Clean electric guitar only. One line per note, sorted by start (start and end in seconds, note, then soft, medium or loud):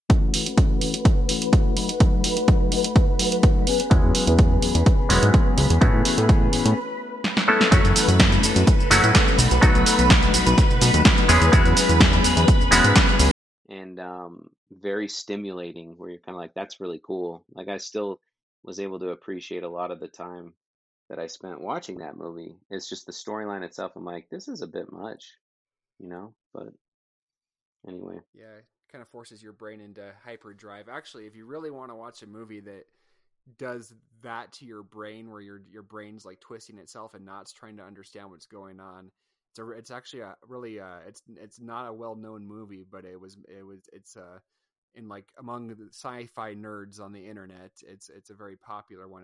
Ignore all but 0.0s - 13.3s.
0.09 0.32 E3 medium
0.09 0.33 A3 medium
0.09 0.34 C#4 medium
0.09 0.34 F#4 medium
0.33 0.46 E3 medium
0.33 0.47 A3 medium
0.33 0.46 C#4 medium
0.33 0.44 F#4 medium
0.46 0.57 A3 soft
0.46 0.57 C#4 medium
0.46 0.57 F#4 medium
0.57 0.80 E3 medium
0.57 0.81 A3 medium
0.57 0.81 C#4 medium
0.57 0.82 F#4 medium
0.81 0.94 E3 medium
0.81 0.94 A3 medium
0.81 0.94 C#4 medium
0.81 0.92 F#4 medium
0.93 1.19 A3 soft
0.93 1.18 C#4 medium
0.93 1.16 F#4 medium
1.17 1.28 A3 soft
1.17 1.29 C#4 soft
1.17 1.29 F#4 medium
1.28 1.51 E3 medium
1.28 1.52 A3 medium
1.28 1.52 C#4 medium
1.28 1.53 F#4 medium
1.54 1.77 C#4 medium
1.76 1.89 F#3 medium
1.76 1.89 A3 medium
1.76 1.89 D#4 medium
1.76 1.87 F#4 medium
1.89 1.99 A3 soft
1.89 2.00 D#4 medium
1.89 2.00 F#4 medium
2.00 2.22 F#3 medium
2.00 2.24 A3 medium
2.00 2.24 D#4 medium
2.24 2.37 F#3 medium
2.24 2.37 A3 medium
2.24 2.36 D#4 medium
2.24 2.35 F#4 medium
2.36 2.47 A3 soft
2.36 2.48 D#4 medium
2.36 2.48 F#4 medium
2.48 2.70 F#3 medium
2.71 2.84 F#3 medium
2.71 2.85 A3 medium
2.71 2.84 D#4 medium
2.71 2.83 F#4 medium
2.84 3.09 A3 soft
2.84 3.08 D#4 medium
2.84 3.06 F#4 medium
3.08 3.19 A3 soft
3.08 3.20 D#4 medium
3.08 3.19 F#4 medium
3.19 3.42 F#3 medium
3.19 3.43 A3 medium
3.19 3.43 D#4 medium
3.19 3.44 F#4 medium
3.45 3.68 F#4 loud
3.67 3.80 F#3 medium
3.67 3.80 B3 medium
3.67 3.80 C#4 medium
3.67 3.78 G#4 medium
3.79 3.90 B3 soft
3.79 3.91 C#4 soft
3.79 3.91 G#4 medium
3.91 4.13 F#3 medium
3.91 4.14 B3 medium
3.91 4.15 C#4 medium
3.91 4.16 G#4 loud
4.14 4.27 F#3 medium
4.14 4.28 B3 medium
4.14 4.27 C#4 medium
4.14 4.26 G#4 medium
4.27 4.37 B3 soft
4.27 4.38 C#4 medium
4.27 4.38 G#4 medium
4.38 4.60 F#3 medium
4.38 4.62 B3 medium
4.38 4.62 C#4 medium
4.62 4.75 F#3 medium
4.62 4.75 B3 medium
4.62 4.75 C#4 medium
4.62 4.73 G#4 medium
4.74 5.00 B3 medium
4.74 4.98 C#4 medium
4.74 4.97 G#4 medium
4.98 5.09 B3 soft
4.98 5.10 C#4 medium
4.98 5.10 G#4 medium
5.09 5.32 F#3 medium
5.09 5.33 B3 medium
5.09 5.34 C#4 medium
5.09 5.34 G#4 medium
5.33 5.56 F#3 medium
5.33 5.57 B3 medium
5.33 5.58 C#4 medium
5.33 5.58 G#4 loud
5.57 5.70 F#3 medium
5.57 5.70 B3 medium
5.57 5.70 C#4 medium
5.57 5.68 G#4 medium
5.70 5.81 B3 soft
5.70 5.81 C#4 medium
5.70 5.81 G#4 medium
5.81 6.03 E3 medium
5.81 6.05 B3 medium
5.81 6.05 C#4 medium
5.81 6.06 G#4 medium
6.05 6.18 E3 medium
6.05 6.18 B3 medium
6.05 6.17 C#4 medium
6.05 6.16 G#4 medium
6.17 6.28 B3 medium
6.17 6.29 C#4 medium
6.17 6.29 G#4 medium
6.29 6.51 E3 medium
6.29 6.52 B3 medium
6.29 6.53 C#4 medium
6.29 6.54 G#4 loud
6.52 6.65 E3 medium
6.52 6.66 B3 medium
6.52 6.65 C#4 medium
6.52 6.63 G#4 medium
6.65 6.78 B3 soft
6.65 6.77 C#4 medium
6.65 6.76 G#4 medium
7.71 7.94 E3 medium
7.71 7.95 A3 medium
7.71 7.96 C#4 medium
7.71 7.96 A4 medium
7.95 8.18 E3 medium
7.95 8.19 A3 medium
7.95 8.19 C#4 medium
7.95 8.20 A4 medium
8.20 8.43 C#4 medium
8.20 8.44 A4 medium
8.43 8.79 E3 medium
8.43 8.80 A3 medium
8.43 8.79 C#4 medium
8.43 8.78 A4 medium
8.79 8.90 A3 soft
8.79 8.91 C#4 soft
8.79 8.91 A4 medium
8.90 9.03 E3 medium
8.90 9.04 A3 medium
8.90 9.03 C#4 medium
8.90 9.02 A4 medium
9.03 9.14 C#4 medium
9.03 9.14 A4 medium
9.14 9.27 E3 medium
9.14 9.27 A3 medium
9.14 9.27 C#4 loud
9.14 9.25 A4 loud
9.26 9.38 A3 soft
9.26 9.39 C#4 medium
9.26 9.38 A4 medium
9.38 9.51 F#3 medium
9.38 9.51 A3 medium
9.38 9.51 D#4 medium
9.38 9.49 F#4 medium
9.50 9.61 A3 soft
9.50 9.62 D#4 medium
9.50 9.62 F#4 medium
9.62 9.84 F#3 medium
9.62 9.85 A3 medium
9.62 9.86 D#4 medium
9.62 9.87 F#4 medium
9.86 10.08 F#3 medium
9.86 10.09 A3 medium
9.86 10.10 D#4 medium
9.86 10.10 F#4 medium
10.10 10.32 F#3 medium
10.10 10.33 A3 medium
10.10 10.34 D#4 medium
10.10 10.35 F#4 loud
10.33 10.70 F#3 medium
10.33 10.70 A3 medium
10.33 10.70 D#4 medium
10.33 10.68 F#4 medium
10.70 10.81 A3 soft
10.70 10.81 D#4 medium
10.70 10.81 F#4 medium
10.81 11.03 F#3 medium
10.81 11.04 A3 medium
10.81 11.05 D#4 medium
10.81 11.05 F#4 medium
11.05 11.27 F#3 medium
11.05 11.29 D#4 medium
11.05 11.30 F#4 loud
11.28 11.41 F#3 medium
11.28 11.42 B3 medium
11.28 11.41 C#4 medium
11.28 11.39 G#4 medium
11.41 11.52 B3 medium
11.41 11.52 C#4 medium
11.41 11.52 G#4 medium
11.52 11.75 F#3 medium
11.52 11.76 B3 medium
11.52 11.77 C#4 loud
11.52 11.77 G#4 loud
11.76 11.99 F#3 medium
11.76 11.99 B3 medium
11.76 12.00 C#4 medium
11.76 12.00 G#4 medium
12.00 12.22 F#3 medium
12.00 12.23 B3 medium
12.00 12.24 C#4 medium
12.00 12.25 G#4 loud
12.23 12.60 F#3 medium
12.23 12.61 B3 medium
12.23 12.60 C#4 medium
12.23 12.58 G#4 medium
12.60 12.71 B3 soft
12.60 12.72 C#4 medium
12.60 12.71 G#4 medium
12.71 12.84 F#3 medium
12.71 12.85 B3 medium
12.71 12.84 C#4 medium
12.71 12.82 G#4 medium
12.83 12.95 B3 soft
12.83 12.95 C#4 medium
12.83 12.95 G#4 medium
12.95 13.08 F#3 medium
12.95 13.08 B3 medium
12.95 13.08 C#4 medium
12.95 13.06 G#4 loud
13.07 13.18 B3 soft
13.07 13.19 C#4 medium
13.07 13.19 G#4 medium
13.19 13.31 F#3 medium
13.19 13.31 B3 medium
13.19 13.31 C#4 medium
13.19 13.30 G#4 medium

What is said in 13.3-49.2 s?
and um, very stimulating, where you're kind of like, that's really cool. Like I still was able to appreciate a lot of the time that I spent watching that movie. It's just the storyline itself. I'm like, this is a bit much, you know. But anyway, Yeah, kind of forces your brain into hyperdrive. Actually, if you really want to watch a movie that does that to your brain, where your your brain's like twisting itself and knots trying to understand what's going on, it's a it's actually a really uh it's it's not a well known movie, but it was it was it's uh in like among the sci-fi nerds on the internet, it's it's a very popular one.